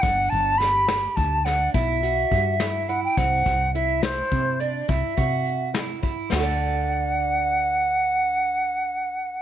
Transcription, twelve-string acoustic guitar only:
\new Staff \with { instrumentName = "Twelve-string acoustic guitar" } { \time 11/8 \key d \major \tempo 4 = 105 d'4 g'8 g'4 d'8 e'8 fis'4 e'8 e'8 | c'4 e'8 r4 d'8 e'8 fis'4 e'8 e'8 | <d' fis' a' d''>1~ <d' fis' a' d''>4. | }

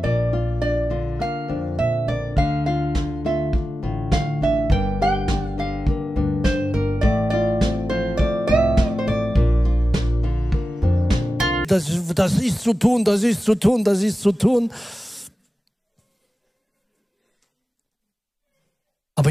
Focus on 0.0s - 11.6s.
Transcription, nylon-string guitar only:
\new Staff \with { instrumentName = "Nylon-string guitar" } { \time 4/4 \key bes \lydian \tempo 4 = 103 << { bes8 f'8 d'8 f'8 bes8 d'4 bes8 | d'8 f'8 f'8 f'8 d'8 f'4 d'8 | bes8 g'8 d'8 g'8 bes8 d'4 bes8 | a8 f'8 c'8 f'8 a8 c'4 a8 |
bes8 f'8 d'8 f'8 bes8 d'4 bes8 | } \\ { bes,4. d4 f,4. | d4. a4 a,4. | g,4. d4 g,4. | a,4. f4 a,4. |
bes,4. d4 f,4. | } >> }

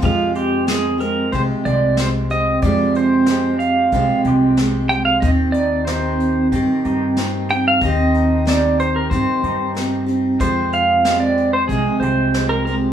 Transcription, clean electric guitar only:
\new Staff \with { instrumentName = "Clean electric guitar" } { \time 4/4 \key f \minor \tempo 4 = 93 f8 c'8 <aes c'>4 aes8 <aes c' g'>4. | f8 c'8 <aes c' g'>4 aes8 <aes c' g'>4. | c'8 ees'8 <c' ees' g'>4 c'8 <c' ees' g'>4. | c'8 ees'8 <c' ees' g'>4 c'8 <c' ees' g'>4. |
f8 c'8 <aes c'>4 aes8 <aes c' g'>4. | }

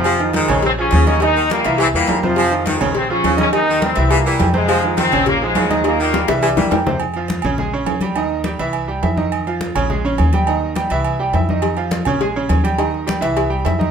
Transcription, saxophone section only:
\new Staff \with { instrumentName = "Saxophone section" } { \clef bass \time 4/4 \key bes \dorian \tempo 4 = 207 f4 ees2 des4~ | des8 ees4. e8 e4. | f4 ees2 des4~ | des8 ees4. e8 e4. |
f4 ees2 des4~ | des8 ees4. e8 e4. | r1 | r1 |
r1 | r1 | r1 | r1 | }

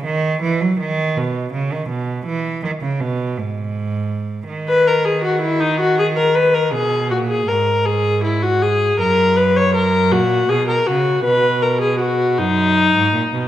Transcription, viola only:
\new Staff \with { instrumentName = "Viola" } { \time 12/8 \key b \mixolydian \tempo 4. = 53 r1. | r16 b'16 ais'16 gis'16 fis'16 e'16 dis'16 fis'16 gis'16 ais'16 b'16 ais'16 gis'8 fis'16 gis'16 ais'8 gis'8 e'16 fis'16 gis'8 | ais'8 b'16 cis''16 ais'8 fis'8 gis'16 ais'16 fis'8 b'8 ais'16 gis'16 fis'8 dis'4. | }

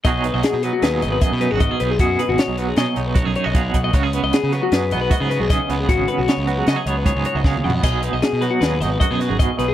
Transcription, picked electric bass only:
\new Staff \with { instrumentName = "Picked electric bass" } { \clef bass \time 5/4 \key b \major \tempo 4 = 154 b,,8. b,,16 r16 b,8 r16 dis,8 gis,,8 r16 b,8 gis,,8 r16 b,,8 | fis,8 r16 gis,,16 r16 b,,8. b,16 r16 b,,8. b,,16 r16 b,,8. b,,8 | cis,8. cis,16 r16 cis8 r16 fis,8 b,,8 r16 cis8 b,,8 r16 cis,8 | gis,,8 r16 b,,16 r16 cis,8. cis16 r16 cis,8. cis,16 r16 cis,8. eis,8 |
b,,8. b,,16 r16 b,8 r16 dis,8 gis,,8 r16 b,8 gis,,8 r16 b,,8 | }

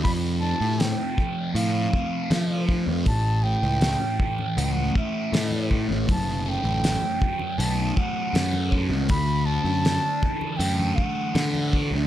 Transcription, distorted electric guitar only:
\new Staff \with { instrumentName = "Distorted electric guitar" } { \time 4/4 \key a \mixolydian \tempo 4 = 80 f8 a8 c'8 f8 a8 c'8 a8 c'8 | a,8 a8 cis'8 e8 a8 cis'8 a8 cis'8 | fis,8 a8 cis'8 fis8 a8 cis'8 a8 cis'8 | d8 a8 d'8 e8 a8 d'8 a8 d'8 | }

